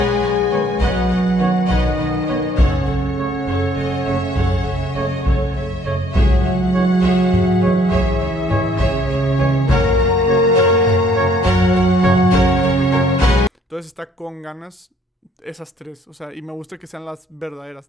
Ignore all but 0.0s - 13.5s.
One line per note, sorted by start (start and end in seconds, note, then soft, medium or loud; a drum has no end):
0.00 0.79 G#3 medium
0.00 2.55 C#4 medium
0.00 0.77 G#4 loud
0.00 0.21 B4 medium
0.00 2.59 B4 medium
0.00 0.22 C#5 medium
0.00 0.21 D#5 medium
0.00 2.59 D#5 medium
0.00 0.21 F#5 medium
0.00 2.55 F#5 medium
0.00 0.81 G#5 medium
0.21 0.29 B1 medium
0.21 0.32 B4 medium
0.21 0.32 C#5 medium
0.21 0.30 D#5 soft
0.21 0.30 F#5 soft
0.50 0.59 B1 soft
0.50 0.62 D#3 medium
0.50 0.62 B3 medium
0.50 0.60 B4 soft
0.50 0.59 C#5 soft
0.50 0.62 C#5 medium
0.50 0.61 C#5 soft
0.50 0.58 D#5 soft
0.80 0.88 B1 medium
0.80 1.71 F#3 medium
0.80 1.70 F#4 medium
0.80 1.08 B4 medium
0.80 1.08 C#5 medium
0.80 1.08 D#5 medium
0.80 1.08 F#5 medium
0.80 1.68 F#5 medium
0.80 taiko medium
1.10 1.18 B1 soft
1.10 1.18 B4 soft
1.10 1.18 C#5 medium
1.10 1.18 D#5 medium
1.10 1.18 F#5 soft
1.38 1.47 B1 soft
1.38 1.50 D#3 medium
1.38 1.50 B3 medium
1.38 1.47 B4 soft
1.38 1.46 C#5 medium
1.38 1.47 C#5 soft
1.38 1.50 C#5 medium
1.38 1.47 D#5 soft
1.68 1.77 B1 medium
1.68 2.60 D#3 medium
1.68 2.57 D#4 medium
1.68 1.97 B4 medium
1.68 1.97 C#5 medium
1.68 1.96 D#5 medium
1.68 2.57 D#5 medium
1.68 1.96 F#5 medium
1.68 taiko medium
1.98 2.07 B1 soft
1.98 2.06 B4 soft
1.98 2.06 C#5 soft
1.98 2.07 D#5 soft
1.98 2.06 F#5 soft
2.27 2.36 B1 soft
2.27 2.38 D#3 medium
2.27 2.39 B3 medium
2.27 2.36 B4 soft
2.27 2.35 C#5 medium
2.27 2.36 C#5 medium
2.27 2.39 C#5 soft
2.27 2.35 D#5 medium
2.57 2.66 F#1 medium
2.57 5.81 C#3 medium
2.57 5.84 C#4 medium
2.57 5.81 C#4 medium
2.57 2.86 A4 medium
2.57 5.85 A4 medium
2.57 2.85 C#5 medium
2.57 2.86 C#5 medium
2.57 5.85 C#5 medium
2.57 5.86 C#5 medium
2.57 2.84 F#5 medium
2.57 5.82 F#5 medium
2.57 taiko medium
2.85 2.95 F#1 soft
2.85 2.96 A4 soft
2.85 2.94 C#5 soft
2.85 2.96 C#5 soft
2.85 2.93 F#5 soft
3.16 3.27 C#3 medium
3.16 3.28 A3 soft
3.16 3.29 C#5 soft
3.46 3.55 F#1 medium
3.46 3.75 A4 medium
3.46 3.74 C#5 medium
3.46 3.75 C#5 medium
3.76 3.85 F#1 soft
3.76 3.85 A4 soft
3.76 3.85 C#5 soft
3.76 4.06 D#5 medium
4.05 4.15 F#1 soft
4.05 4.17 C#3 medium
4.05 4.17 A3 medium
4.05 4.14 A4 soft
4.05 4.14 C#5 soft
4.05 4.17 C#5 soft
4.05 4.35 E5 medium
4.35 4.45 F#1 medium
4.35 4.64 A4 medium
4.35 4.64 C#5 medium
4.35 4.65 F#5 medium
4.35 taiko medium
4.65 4.74 F#1 soft
4.65 4.74 A4 soft
4.65 4.74 C#5 soft
4.65 4.95 E5 medium
4.95 5.04 F#1 soft
4.95 5.06 C#3 medium
4.95 5.06 A3 medium
4.95 5.03 A4 soft
4.95 5.06 C#5 medium
4.95 5.03 C#5 soft
4.95 5.25 D#5 medium
5.24 5.33 F#1 medium
5.24 5.53 A4 medium
5.24 5.55 C#5 medium
5.24 5.53 C#5 medium
5.24 taiko medium
5.54 5.63 F#1 soft
5.54 5.63 A4 soft
5.54 5.64 C#5 soft
5.54 5.85 E5 medium
5.83 5.93 F#1 soft
5.83 5.95 C#3 medium
5.83 5.96 A3 medium
5.83 5.93 A4 soft
5.83 5.93 C#5 soft
5.83 5.95 C#5 medium
5.83 6.14 D#5 medium
6.13 6.23 C#2 medium
6.13 7.00 C#3 medium
6.13 7.88 F#3 medium
6.13 9.66 C#4 medium
6.13 7.87 F#4 medium
6.13 9.69 G#4 medium
6.13 6.43 G#4 medium
6.13 6.41 C#5 medium
6.13 9.65 C#5 medium
6.13 6.42 C#5 medium
6.13 6.41 E5 medium
6.13 9.69 E5 medium
6.13 7.88 F#5 medium
6.13 taiko medium
6.44 6.52 C#2 soft
6.44 6.52 G#4 soft
6.44 6.52 C#5 soft
6.44 6.53 C#5 soft
6.44 6.52 E5 soft
6.74 6.84 E3 medium
6.74 6.84 G#3 medium
6.74 6.84 C#5 medium
7.02 7.11 C#2 medium
7.02 7.30 G#4 medium
7.02 7.30 C#5 medium
7.02 7.31 C#5 medium
7.02 7.30 E5 medium
7.33 7.41 C#2 medium
7.33 7.41 G#4 soft
7.33 7.41 C#5 soft
7.33 7.41 E5 soft
7.33 taiko low-mid soft
7.61 7.70 C#2 soft
7.61 7.73 E3 medium
7.61 7.73 G#3 medium
7.61 7.70 G#4 soft
7.61 7.69 C#5 soft
7.61 7.70 C#5 soft
7.61 7.73 C#5 medium
7.90 8.00 C#2 medium
7.90 8.80 E3 medium
7.90 8.80 E4 medium
7.90 8.18 G#4 medium
7.90 8.18 C#5 medium
7.90 8.19 E5 medium
7.90 8.80 E5 medium
7.90 taiko medium
8.20 8.29 C#2 soft
8.20 8.29 G#4 soft
8.20 8.28 C#5 soft
8.20 8.28 E5 soft
8.49 8.58 C#2 soft
8.49 8.60 E3 medium
8.49 8.60 G#3 medium
8.49 8.57 G#4 medium
8.49 8.58 G#4 soft
8.49 8.57 C#5 soft
8.49 8.58 C#5 medium
8.49 8.61 C#5 medium
8.49 taiko low-mid medium
8.79 8.87 C#2 medium
8.79 9.69 C#3 medium
8.79 9.69 C#4 medium
8.79 9.07 G#4 medium
8.79 9.07 C#5 medium
8.79 9.70 C#5 medium
8.79 9.07 E5 medium
8.79 taiko medium
9.08 9.17 C#2 soft
9.08 9.16 G#4 medium
9.08 9.16 C#5 medium
9.08 9.18 C#5 medium
9.08 9.18 E5 medium
9.38 9.47 C#2 medium
9.38 9.49 E3 medium
9.38 9.49 G#3 medium
9.38 9.47 G#4 medium
9.38 9.50 C#5 medium
9.38 9.47 C#5 medium
9.38 9.48 C#5 medium
9.66 9.77 F#2 medium
9.66 11.42 A#3 medium
9.66 13.05 C#4 medium
9.66 13.05 F#4 medium
9.66 11.41 A#4 loud
9.66 9.97 A#4 medium
9.66 13.05 C#5 medium
9.66 9.97 C#5 medium
9.66 13.05 F#5 medium
9.66 9.97 F#5 medium
9.66 11.42 A#5 medium
9.66 taiko loud
9.98 10.07 F#2 medium
9.98 10.07 A#4 soft
9.98 10.06 C#5 soft
9.98 10.07 C#5 soft
9.98 10.06 F#5 medium
10.27 10.38 C#3 medium
10.27 10.38 F#3 medium
10.27 10.38 C#5 medium
10.56 10.65 F#2 medium
10.56 10.85 A#4 medium
10.56 10.84 C#5 medium
10.56 10.85 C#5 medium
10.56 10.84 F#5 medium
10.86 10.94 F#2 medium
10.86 10.95 A#4 medium
10.86 10.95 C#5 medium
10.86 10.95 F#5 medium
10.86 taiko low-mid medium
11.15 11.23 F#2 medium
11.15 11.27 C#3 medium
11.15 11.26 F#3 medium
11.15 11.24 A#4 medium
11.15 11.26 C#5 medium
11.15 11.24 C#5 medium
11.44 11.52 F#2 medium
11.44 12.34 F#3 medium
11.44 12.33 F#4 loud
11.44 11.73 A#4 medium
11.44 11.73 C#5 medium
11.44 11.72 F#5 medium
11.44 12.34 F#5 medium
11.44 taiko medium
11.74 11.82 F#2 medium
11.74 11.83 A#4 medium
11.74 11.82 C#5 medium
11.74 11.83 F#5 medium
12.02 12.12 F#2 medium
12.02 12.14 C#3 medium
12.02 12.14 F#3 medium
12.02 12.10 A#4 medium
12.02 12.11 A#4 medium
12.02 12.11 C#5 medium
12.02 12.14 C#5 medium
12.02 taiko low-mid medium
12.32 12.40 F#2 medium
12.32 13.21 C#3 loud
12.32 13.04 C#4 loud
12.32 12.61 A#4 medium
12.32 12.60 C#5 medium
12.32 12.61 C#5 medium
12.32 13.22 C#5 loud
12.32 12.60 F#5 medium
12.32 taiko medium
12.62 12.70 F#2 medium
12.62 12.71 A#4 medium
12.62 12.70 C#5 medium
12.62 12.71 C#5 medium
12.62 12.70 F#5 medium
12.92 13.00 F#2 medium
12.92 13.03 C#3 medium
12.92 13.03 F#3 medium
12.92 13.00 A#4 medium
12.92 13.00 C#5 medium
12.92 13.03 C#5 medium
12.92 13.00 C#5 medium
13.21 13.29 B1 loud
13.21 13.47 G#3 loud
13.21 13.47 D#4 loud
13.21 13.47 F#4 loud
13.21 13.47 G#4 loud
13.21 13.47 B4 medium
13.21 13.47 C#5 medium
13.21 13.47 C#5 loud
13.21 13.47 D#5 medium
13.21 13.47 F#5 loud
13.21 13.47 G#5 loud
13.21 taiko loud